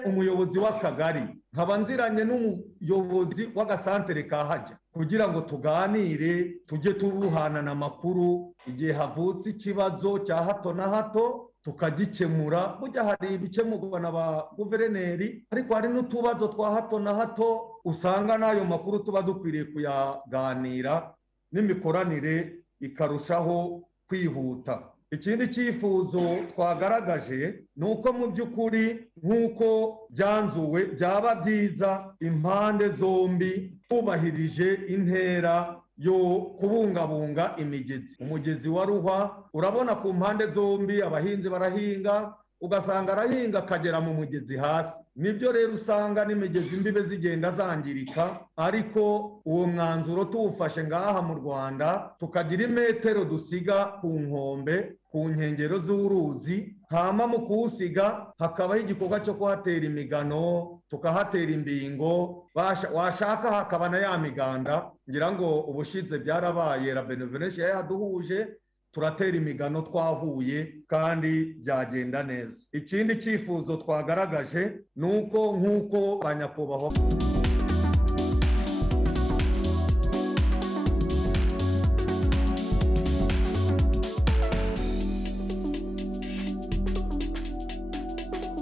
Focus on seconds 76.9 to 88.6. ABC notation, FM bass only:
X:1
M:4/4
L:1/16
Q:"Swing 16ths" 1/4=123
K:Edor
V:1 name="FM bass" clef=bass
E,,, z B,,, E,,,2 z E,,4- E,, E,,, z3 E,,, | z2 B,,, E,,,2 z E,,2 E,,, E,,, z6 | F,,, z C,, F,,,2 z F,,4- F,, F,,, z3 F,,, | z2 C,, F,,,2 z F,,2 F,,, F,,, z4 F,,, z |
E,,,16 | E,,,16 |]